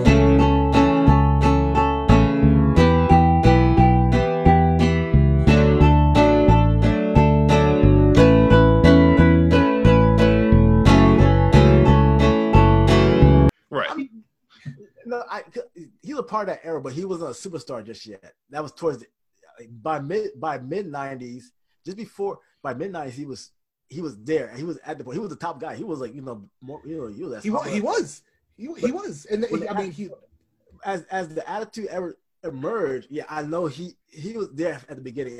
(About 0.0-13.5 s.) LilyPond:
<<
  \new Staff \with { instrumentName = "Nylon-string guitar" } { \time 4/4 \key e \dorian \tempo 4 = 89 <cis e a cis' a'>8 <a cis' a'>8 <cis e a cis' a'>8 <a cis' a'>8 <e a cis' a'>8 <a cis' a'>8 <cis e a cis' a'>4 | <e b e' g'>8 <b e' g'>8 <e b e' g'>8 <b e' g'>8 <e b e' g'>8 <b e' g'>8 <e b e' g'>4 | <d fis a d' a'>8 <a d' a'>8 <d fis a d' a'>8 <a d' a'>8 <fis a d' a'>8 <a d' a'>8 <d fis a d' a'>4 | <a cis' e' b'>8 <cis' e' b'>8 <a cis' e' b'>8 <cis' e' b'>8 <a cis' e' b'>8 <cis' e' b'>8 <a cis' e' b'>4 |
<fis, cis e a cis' a'>8 <e a cis' a'>8 <fis, cis e a cis' a'>8 <e a cis' a'>8 <e a cis' a'>8 <e a cis' a'>8 <fis, cis e a cis' a'>4 | }
  \new Staff \with { instrumentName = "Fingered electric bass" } { \clef bass \time 4/4 \key e \dorian cis,4~ cis,16 r16 cis,4. a,,16 r16 d,8 | e,8 e,8 b,,8 b,,8. r16 e,4 cis,8 | d,8 d,8 a,,8 a,,8. r16 d,4 g,,8 | a,,8 a,,8 e,8 e,8. r16 a,,4 e,,8 |
fis,,8 fis,,8 cis,8 cis,8. r16 fis,,4 cis,8 | }
>>